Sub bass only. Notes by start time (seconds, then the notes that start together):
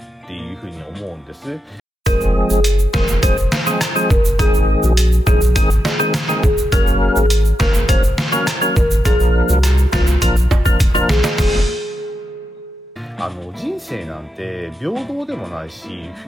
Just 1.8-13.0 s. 2.06 F1
2.50 F#1
2.94 F1
3.23 F1
4.10 F#1
4.39 G#1
4.83 A#1
5.27 A#1
5.56 G#1
6.43 G#1
6.72 F#1
7.16 G#1
7.60 F#1
7.89 F#1
8.76 G#1
9.05 A#1
9.49 C2
9.93 C2
10.22 A#1
11.09 A#1
11.38 F1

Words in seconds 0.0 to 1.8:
っていうふうに思うんです。